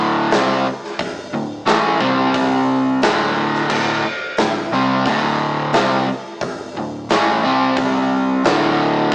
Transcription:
0.00 0.29 D1 loud
0.00 0.32 D2 medium
0.00 0.32 A2 loud
0.00 0.32 D3 loud
0.31 0.65 C2 medium
0.31 0.66 C3 medium
0.31 0.66 G3 loud
0.31 0.66 C4 loud
0.31 snare loud
0.31 open hi-hat medium
0.84 snare soft
0.99 muted picked electric bass stroke soft
0.99 muted overdriven electric guitar stroke medium
0.99 kick loud
0.99 open hi-hat medium
1.33 1.65 D1 medium
1.33 1.61 D2 medium
1.33 1.61 A2 medium
1.66 2.00 A1 loud
1.66 2.00 A2 medium
1.66 2.00 E3 medium
1.66 2.00 A3 loud
1.66 snare loud
1.66 open hi-hat soft
2.00 2.99 C2 medium
2.00 3.01 C3 loud
2.00 3.02 G3 medium
2.00 3.02 C4 loud
2.00 kick medium
2.34 kick loud
2.34 open hi-hat medium
3.02 3.67 D1 medium
3.02 3.68 D2 loud
3.02 3.69 A2 medium
3.02 3.70 D3 loud
3.02 snare loud
3.02 open hi-hat medium
3.54 snare soft
3.69 4.02 D1 medium
3.69 4.03 D2 medium
3.69 4.03 A2 loud
3.69 4.04 D3 loud
3.69 kick loud
3.69 crash medium
4.05 muted picked electric bass stroke soft
4.05 muted overdriven electric guitar stroke medium
4.37 4.70 D1 medium
4.37 4.66 D2 medium
4.37 4.66 A2 medium
4.37 snare loud
4.37 open hi-hat medium
4.72 5.04 C2 medium
4.72 5.05 C3 medium
4.72 5.05 G3 loud
4.72 5.06 C4 loud
4.72 snare soft
5.06 5.70 D1 medium
5.06 5.73 D2 loud
5.06 5.74 A2 medium
5.06 5.74 D3 medium
5.06 kick loud
5.06 open hi-hat medium
5.73 6.06 C2 medium
5.73 6.07 C3 loud
5.73 6.07 G3 loud
5.73 6.08 C4 loud
5.73 snare loud
5.73 open hi-hat medium
6.41 muted picked electric bass stroke soft
6.41 muted overdriven electric guitar stroke medium
6.41 kick loud
6.41 open hi-hat medium
6.75 7.07 D1 medium
6.75 7.04 D2 medium
6.75 7.04 A2 medium
7.09 7.41 A1 medium
7.09 7.43 A2 medium
7.09 7.43 E3 loud
7.09 7.44 A3 medium
7.09 snare loud
7.09 open hi-hat medium
7.43 8.41 C2 medium
7.43 8.44 C3 medium
7.43 8.44 G3 medium
7.43 8.45 C4 medium
7.77 kick loud
7.77 open hi-hat medium
8.44 9.09 D1 medium
8.44 9.11 D2 loud
8.44 9.12 A2 medium
8.44 9.12 D3 loud
8.44 snare loud
8.44 open hi-hat medium

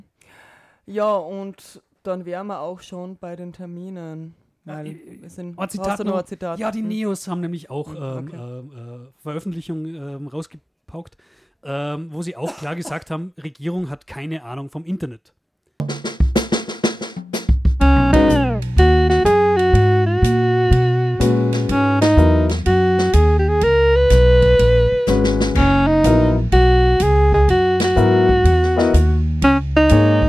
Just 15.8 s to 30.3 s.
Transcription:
15.88 snare soft
16.04 snare soft
16.20 kick medium
16.35 snare loud
16.35 hi-hat pedal medium
16.52 snare loud
16.68 snare soft
16.84 snare loud
17.01 snare soft
17.16 high tom soft
17.33 snare soft
17.33 hi-hat pedal medium
17.49 kick medium
17.65 kick medium
17.81 17.96 C#2 medium
17.81 18.11 C#4 medium
17.81 ride medium
17.96 18.11 B1 soft
18.12 18.27 G#1 medium
18.12 18.28 G#3 medium
18.12 18.28 C#4 medium
18.12 18.58 D#4 medium
18.12 18.29 F#4 medium
18.12 18.29 B4 medium
18.12 kick medium
18.12 ride medium
18.28 18.76 B1 medium
18.28 hi-hat pedal medium
18.62 ride soft
18.77 19.24 D#2 medium
18.77 19.09 F#4 medium
18.77 ride medium
19.10 19.24 F#4 medium
19.10 snare soft
19.25 19.73 F#2 medium
19.25 19.58 G#4 medium
19.25 hi-hat pedal soft
19.25 ride medium
19.57 20.06 F#4 medium
19.57 ride soft
19.73 20.21 G#2 medium
19.73 ride medium
20.06 21.48 F#4 medium
20.22 20.70 A#2 medium
20.22 hi-hat pedal medium
20.22 ride medium
20.71 21.18 B2 medium
20.71 ride medium
21.20 21.67 A#2 medium
21.20 21.94 G#3 soft
21.20 21.94 C#4 soft
21.20 21.95 F#4 soft
21.20 21.95 B4 medium
21.20 hi-hat pedal soft
21.20 ride medium
21.53 snare soft
21.53 ride soft
21.69 22.16 G#2 medium
21.69 22.00 C#4 medium
21.69 ride medium
22.01 22.46 D#4 medium
22.01 snare medium
22.01 ride medium
22.16 22.64 E2 medium
22.16 22.46 F#3 medium
22.16 22.46 B3 soft
22.16 22.46 E4 soft
22.16 22.47 A#4 medium
22.16 hi-hat pedal soft
22.49 snare soft
22.49 ride soft
22.66 23.13 F#2 medium
22.66 23.15 F#4 medium
22.66 ride medium
22.98 snare soft
23.13 23.61 D#2 medium
23.13 23.38 G#4 medium
23.13 hi-hat pedal medium
23.13 ride medium
23.39 23.50 G4 medium
23.49 23.65 G#4 medium
23.61 24.09 C#2 medium
23.61 23.97 A#4 medium
23.61 ride medium
23.96 25.40 B4 medium
24.10 24.57 B1 medium
24.10 snare soft
24.10 hi-hat pedal medium
24.10 ride medium
24.42 kick soft
24.42 ride soft
24.59 24.89 A#1 medium
24.59 ride medium
24.92 muted upright bass stroke soft
25.07 25.54 G#1 medium
25.07 25.56 G#3 medium
25.07 25.56 C#4 medium
25.07 25.57 F#4 soft
25.07 25.57 B4 medium
25.07 snare soft
25.07 hi-hat pedal medium
25.24 snare soft
25.40 snare medium
25.55 26.02 F#1 medium
25.55 25.88 C#4 medium
25.55 kick medium
25.55 crash medium
25.87 26.36 D#4 medium
26.04 26.51 A#1 medium
26.04 26.34 F#3 medium
26.04 26.34 B3 medium
26.04 26.34 E4 medium
26.04 26.34 A#4 medium
26.04 hi-hat pedal medium
26.04 ride medium
26.52 26.99 B1 medium
26.52 27.04 F#4 medium
26.52 ride medium
27.00 27.47 C#2 medium
27.00 27.33 G#4 medium
27.00 hi-hat pedal soft
27.00 ride medium
27.32 27.49 G#4 medium
27.32 kick medium
27.48 27.95 F#2 medium
27.48 27.80 F#4 medium
27.48 ride medium
27.80 snare medium
27.80 ride medium
27.84 29.23 F#4 medium
27.96 28.44 G#2 medium
27.96 28.26 F#3 medium
27.96 28.26 B3 medium
27.96 28.26 E4 medium
27.96 28.26 A#4 medium
27.96 hi-hat pedal soft
28.29 kick soft
28.44 28.91 E2 medium
28.44 ride medium
28.62 snare soft
28.76 28.91 B3 medium
28.76 28.92 E4 medium
28.76 28.92 A#4 medium
28.76 28.92 D#5 medium
28.76 snare soft
28.94 29.40 D#2 medium
28.94 hi-hat pedal medium
28.94 ride medium
29.42 29.89 C#2 medium
29.42 29.58 C#4 medium
29.42 ride medium
29.76 30.29 D#4 loud
29.89 30.29 G#2 medium
29.89 30.19 A#3 medium
29.89 30.19 D#4 medium
29.89 30.19 G#4 soft
29.89 30.20 C#5 medium
29.89 hi-hat pedal soft
29.89 ride medium
30.22 kick medium

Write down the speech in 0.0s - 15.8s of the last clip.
ja, und dann wären wir auch schon bei den Terminen. Weil äh, wir sind, Zitat noch Zitat? Ja, die Hm. Neos haben nämlich auch ähm, okay. ähm, äh, Veröffentlichungen ähm, rausgepaukt, ähm, wo sie auch klar gesagt haben, Regierung hat keine Ahnung vom Internet.